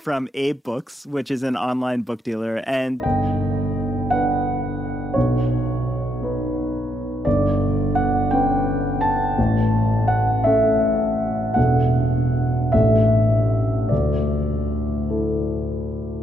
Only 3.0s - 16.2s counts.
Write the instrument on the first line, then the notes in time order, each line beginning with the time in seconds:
grand piano
3.03 G1 G5
4.10 D4 B4 F#5
5.14 B1 C#5
6.22 D#4 B4
7.25 G1 D5
7.95 F#5
8.31 C#4 B4 G5
9.01 A5
9.38 A1
10.08 F#5
10.44 C#4 A4 E5
11.54 E1 D4 A4 F#5
12.72 A1 D4 A4 E5
13.89 D2 D5
15.10 E4 A4